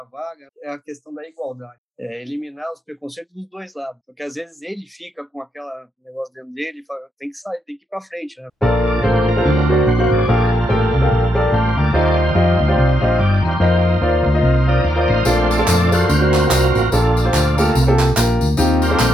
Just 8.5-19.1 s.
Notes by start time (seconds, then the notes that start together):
8.61 A#1 A#2 F3 A#3 D4 F4 A4 A#4 D5
8.87 A4 D5
9.03 A1 F4 G4 A4 A#4 C5
9.28 F4 A#4
9.37 F4 A4 A#4 C5
9.45 D2 D3 F#3 C4 D4 A4
9.50 A#4
9.69 F#4 A#4 C5 D5
9.87 A#1 C5 F#5
9.99 F#4 A#4 C5 F5
10.11 A1 G#4 D5
10.28 A#1 A#2 G3 A#3 F4 G4 A4 A#4 F5
10.69 A1 G4 A4 A#4 G5
10.95 C2
11.02 G4 A4 A#4 F5
11.12 A#1
11.35 G4 A4 A#4 D5
11.52 A1 G4 C5 F5 A5
11.77 D2 A4 D5 G5 A#5
11.93 D#2 D#3 G3 D#4 F4 G4 C5 D#5
12.34 F2 F4 G4 C5 D#5
12.60 D2
12.68 F4 G4 C5 D5
12.77 C2
13.01 A#1 F4 G4 C5 D#5
13.18 G1 D5 D#5 G5
13.43 E2 G4 C5 G5 A#5
13.60 F2 A#3 D#4 F4 A#4 B4 C5 D#5
13.66 C5
14.01 D#2 F4 A#4 C5 D5
14.26 D2
14.34 F4 A#4 C5 D#5
14.43 C2
14.67 F4 A#4 C5 D5 D#5 G5
14.84 D#2 D5 F5 G5
14.96 F4 A#4 C5 D5 D#5
15.08 A1 C5 F5
15.25 A#1 A#2 A3 C4 D4 F4 A4 A#4 D5, tambourine
15.51 F4 A4 D5, tambourine
15.58 F4 A4 A#4 D5
15.68 F2, clap, tambourine
15.91 F4 F#4 A4 A#4 C5 D5, tambourine
16.08 D2 D3 A#3 C4 F#4, tambourine
16.21 D4 F#4 A#4 C5
16.34 clap, tambourine
16.49 C2 D4 F4 F#4 A#4 C5, clap, tambourine
16.75 A1, tambourine
16.92 A#1 A#2 A#3 D4 F4 G4 A4, tambourine
17.17 tambourine
17.24 A#3 F4 G4 C5
17.33 D2, clap, tambourine
17.57 A3 A#3 F4 G4 A4, tambourine
17.75 C2, tambourine
17.87 A#3 F4 G4 A4
17.99 clap, tambourine
18.16 A#1 A#3 F4 G4 A#4, clap, tambourine
18.41 D2, tambourine
18.57 D#2 D#3 C4 D#4 F4 G4, tambourine
18.82 G3 C4 F4 G4 A#4, tambourine
18.90 C4 D#4 F4 A4
18.99 A#1, clap, tambourine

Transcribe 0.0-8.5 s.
vaga, é a questão da igualdade. É eliminar os preconceitos dos dois lados, porque às vezes ele fica com aquela negócio dentro dele e fala, tem que sair, tem que ir para frente, né?